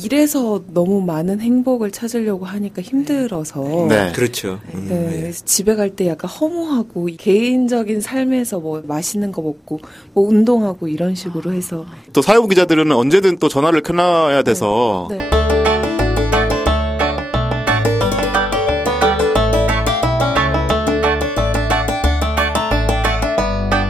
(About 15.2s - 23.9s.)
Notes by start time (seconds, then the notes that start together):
Already playing: A3 D4 G#4
15.32 D2 A3 A4
15.50 D4 G4
15.65 A3 F#4 D5 A5
15.83 D4 E4
15.99 A1 D4 F#4
16.16 D4 A4
16.32 A3 F#4 D5 A5
16.50 D4 C5
16.66 D2 A3 C#5
16.99 A3 D4 F#4 D5 A5
17.18 D4
17.33 B1 A3
17.51 D4
17.67 A1 A3 D4 F#4 C#5 D5 A5
17.85 D4 A#4
18.00 G1 G3 B4
18.12 C#5
18.18 D4
18.23 B4
18.34 G3 B3 G4 A4 D5 G5
18.52 G4 C#5
18.68 D2 D4 D5
18.86 B3 C#5
19.01 G3 B3 G4 A4 D5 G5
19.19 D4 B4
19.35 A1 A3 C#5
19.53 E4 D5
19.68 A3 E4 C#5 E5 A5
19.86 G4 F5
20.02 B1 E4 E5
20.20 C#4 D5
20.35 C#2 A3 E4 C#5 A5
20.53 E4 B4
20.69 D2 A3 A4
20.87 D4
21.03 A3 D4 F#4 D5 A5
21.21 D4 C#5
21.36 A1 A3 D5
21.54 D4 E5
21.70 A3 D4 F#4 D5 F#5 A5
21.88 D4 G5
22.03 D2 D4 F#5
22.21 A3 G5
22.37 A3 D4 F#4 D5 A5
22.55 A3 A#5
22.70 A1 D4 A5
22.89 D4 G5
23.04 A3 F#4 D5 F#5 A5
23.22 D4 E5
23.38 G1 B3 D5
23.71 B3 D4 G4 D5 G5